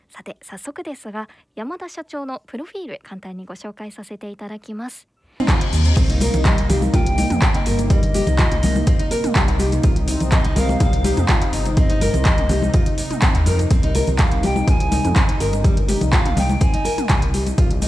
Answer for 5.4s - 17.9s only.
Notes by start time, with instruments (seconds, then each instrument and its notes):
Already playing: analog synth pad C3 D#4, reverse cymbal
5.48 nylon-string guitar F4, kick, clap, closed hi-hat, shaker
5.61 closed hi-hat
5.73 detuned saw bass D#2, nylon-string guitar D#4, open hi-hat, shaker
5.85 nylon-string guitar C4, closed hi-hat, shaker
5.97 detuned saw bass C2, analog synth pad C3 A#3 D#4, nylon-string guitar C4, kick, closed hi-hat, crash, shaker
6.10 nylon-string guitar D#4, closed hi-hat
6.20 nylon-string guitar A#4, open hi-hat, muted conga, high conga, shaker
6.34 detuned saw bass C2, closed hi-hat, low conga, shaker
6.45 nylon-string guitar G3, pan flute D#5, kick, clap, closed hi-hat, shaker
6.58 closed hi-hat, muted conga
6.69 nylon-string guitar G4, pan flute F5, open hi-hat, high conga, low conga, shaker
6.82 high conga, shaker
6.93 detuned saw bass C2, nylon-string guitar F4, pan flute G5, kick, closed hi-hat, mid tom, muted conga, shaker
7.06 closed hi-hat
7.18 nylon-string guitar D#4, open hi-hat, high conga, shaker
7.30 detuned saw bass F2, closed hi-hat, mid tom, muted conga, shaker
7.42 nylon-string guitar C4, kick, clap, closed hi-hat, shaker
7.54 nylon-string guitar D#4, closed hi-hat
7.66 detuned saw bass G1, nylon-string guitar A#4, open hi-hat, shaker
7.79 closed hi-hat, muted conga, shaker
7.90 nylon-string guitar G3, pan flute D#5, kick, closed hi-hat, shaker
8.03 closed hi-hat
8.14 nylon-string guitar G4, open hi-hat, muted conga, high conga, shaker
8.27 detuned saw bass C2, closed hi-hat, low conga, shaker
8.39 nylon-string guitar F4, kick, clap, closed hi-hat, shaker
8.52 closed hi-hat, mid tom, muted conga
8.63 nylon-string guitar D#4, open hi-hat, mid tom, high conga, low conga, shaker
8.75 high conga, shaker
8.87 nylon-string guitar C4, kick, closed hi-hat, muted conga, shaker
8.99 nylon-string guitar D#4, closed hi-hat
9.11 nylon-string guitar A#4, open hi-hat, shaker
9.24 closed hi-hat, mid tom, muted conga, shaker
9.35 detuned saw bass C2, nylon-string guitar G3, kick, clap, closed hi-hat, shaker
9.48 closed hi-hat
9.59 nylon-string guitar G4, open hi-hat, high conga, shaker
9.72 closed hi-hat, muted conga, shaker
9.83 detuned saw bass C2, analog synth pad C4, nylon-string guitar F4, kick, closed hi-hat, shaker
9.96 closed hi-hat
10.08 nylon-string guitar D#4, open hi-hat, muted conga, high conga, shaker
10.20 detuned saw bass C2, closed hi-hat, low conga, shaker
10.32 nylon-string guitar C4, pan flute D#5, kick, clap, closed hi-hat, shaker
10.44 nylon-string guitar D#4, closed hi-hat, muted conga
10.56 nylon-string guitar A#4, pan flute F5, open hi-hat, high conga, low conga, shaker
10.69 high conga, shaker
10.80 detuned saw bass C2, nylon-string guitar G3, pan flute F5, kick, closed hi-hat, mid tom, muted conga, shaker
10.93 closed hi-hat
11.04 nylon-string guitar G4, open hi-hat, high conga, shaker
11.17 detuned saw bass F2, closed hi-hat, mid tom, muted conga, shaker
11.28 nylon-string guitar F4, kick, clap, closed hi-hat, shaker
11.42 closed hi-hat
11.53 detuned saw bass G1, nylon-string guitar D#4, open hi-hat, shaker
11.66 closed hi-hat, muted conga, shaker
11.77 nylon-string guitar C4, pan flute D#5, kick, closed hi-hat, shaker
11.90 nylon-string guitar D#4, closed hi-hat
12.01 nylon-string guitar A#4, open hi-hat, muted conga, high conga, shaker
12.14 detuned saw bass C2, closed hi-hat, low conga, shaker
12.25 nylon-string guitar G3, kick, clap, closed hi-hat, shaker
12.38 closed hi-hat, mid tom, muted conga
12.49 nylon-string guitar G4, open hi-hat, mid tom, high conga, low conga, shaker
12.62 high conga, shaker
12.74 nylon-string guitar F4, kick, closed hi-hat, muted conga, shaker
12.86 closed hi-hat
12.98 nylon-string guitar D#4, open hi-hat, shaker
13.11 closed hi-hat, mid tom, muted conga, shaker
13.22 nylon-string guitar C4, kick, clap, closed hi-hat, shaker
13.35 detuned saw bass D#2, nylon-string guitar D#4, closed hi-hat
13.46 detuned saw bass F2, nylon-string guitar A#4, open hi-hat, high conga, shaker
13.59 closed hi-hat, muted conga, shaker
13.71 detuned saw bass C2, nylon-string guitar C4, kick, closed hi-hat, shaker
13.83 nylon-string guitar D#4, closed hi-hat
13.95 nylon-string guitar A#4, open hi-hat, muted conga, high conga, shaker
14.07 detuned saw bass C2, closed hi-hat, low conga, shaker
14.19 nylon-string guitar G3, pan flute F5, kick, clap, closed hi-hat, shaker
14.32 closed hi-hat, muted conga
14.43 nylon-string guitar G4, pan flute G5, open hi-hat, high conga, low conga, shaker
14.56 high conga, shaker
14.67 detuned saw bass C2, nylon-string guitar F4, pan flute G#5, kick, closed hi-hat, mid tom, muted conga, shaker
14.80 closed hi-hat
14.92 nylon-string guitar D#4, open hi-hat, high conga, shaker
15.04 detuned saw bass F2, closed hi-hat, mid tom, muted conga, shaker
15.16 nylon-string guitar C4, kick, clap, closed hi-hat, shaker
15.29 nylon-string guitar D#4, closed hi-hat
15.40 detuned saw bass G1, nylon-string guitar A#4, open hi-hat, shaker
15.53 closed hi-hat, muted conga, shaker
15.64 nylon-string guitar G3, kick, closed hi-hat, shaker
15.77 closed hi-hat
15.88 nylon-string guitar G4, open hi-hat, muted conga, high conga, shaker
16.01 detuned saw bass C2, closed hi-hat, low conga, shaker
16.13 nylon-string guitar F4, pan flute F5, kick, clap, closed hi-hat, shaker
16.25 closed hi-hat, mid tom, muted conga
16.37 nylon-string guitar D#4, pan flute G5, open hi-hat, mid tom, high conga, low conga, shaker
16.49 high conga, shaker
16.61 nylon-string guitar C4, pan flute G#5, kick, closed hi-hat, muted conga, shaker
16.73 nylon-string guitar D#4, closed hi-hat
16.85 nylon-string guitar A#4, open hi-hat, shaker
16.98 closed hi-hat, mid tom, muted conga, shaker
17.09 detuned saw bass C2, nylon-string guitar G3, kick, clap, closed hi-hat, shaker
17.22 closed hi-hat
17.34 nylon-string guitar G4, open hi-hat, high conga, shaker
17.46 closed hi-hat, muted conga, shaker
17.58 detuned saw bass C2, analog synth pad G3, nylon-string guitar F4, kick, closed hi-hat, shaker
17.71 closed hi-hat
17.82 nylon-string guitar D#4, open hi-hat, muted conga, high conga, shaker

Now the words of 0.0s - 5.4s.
さて早速ですが山田社長のプロフィール簡単にご紹介させていただきます。